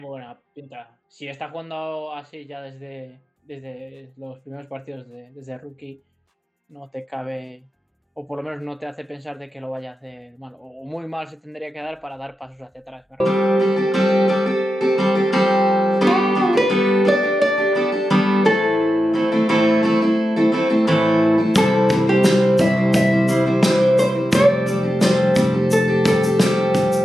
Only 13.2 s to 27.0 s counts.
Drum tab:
SH |----------------|----------------|----------------|x-x-x-x-x-x-x-x-|
SD |----------------|----------------|----------------|----o-------o---|
BD |----------------|----------------|----------------|o-o---o-o-------|

SH |x-x-x-x-x-xxx-xx|
SD |----o-------o---|
BD |o-----o---o---o-|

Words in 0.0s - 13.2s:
muy buena pinta. Si está jugando así ya desde, desde los primeros partidos de, desde rookie, no te cabe o por lo menos no te hace pensar de que lo vaya a hacer mal. O muy mal se tendría que dar para dar pasos hacia atrás,